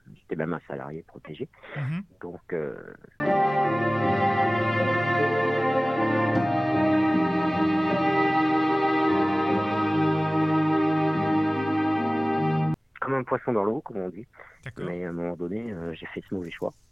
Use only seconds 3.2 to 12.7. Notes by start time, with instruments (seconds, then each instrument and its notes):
Already playing: string section D5
3.26 felt piano D2 D5, string section C4 F4, viola C4, violin F4, cello G4
3.64 felt piano A2, cello F4
4.03 felt piano G2, cello G4
4.42 felt piano A2, cello F4
4.80 felt piano D2 C5
5.19 felt piano D4 A4
5.57 felt piano C4, cello C4
5.96 felt piano A2, cello D4
6.34 felt piano C2 F5, string section D#3 G4, cello D#4, viola D#4, violin G4
6.74 felt piano G2 D#5
7.12 felt piano F2
7.51 felt piano G2
7.90 felt piano C2 D5, cello G4
8.30 felt piano D#4
8.69 felt piano D4, cello G4
9.08 felt piano G2, cello F4
9.49 felt piano G#2 C5, string section C4, cello D#4
9.91 felt piano D#3
10.32 felt piano D#3
10.73 felt piano D#3
11.14 felt piano G#2
11.54 felt piano C4
11.95 felt piano A#3
12.37 felt piano D#3